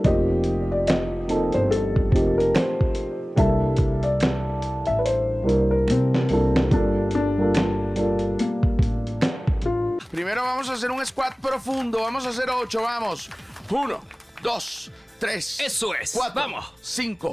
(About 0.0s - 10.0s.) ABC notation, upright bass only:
X:1
M:4/4
L:1/16
Q:"Swing 16ths" 1/4=72
K:Gm
V:1 name="Upright bass" clef=bass
F,,,6- F,,, G,,,3 F,,,2 z4 | C,,6- C,, A,,,3 C,,2 C,2 C,,2 | G,,,8 z2 A,,,2 z2 A,,, z |]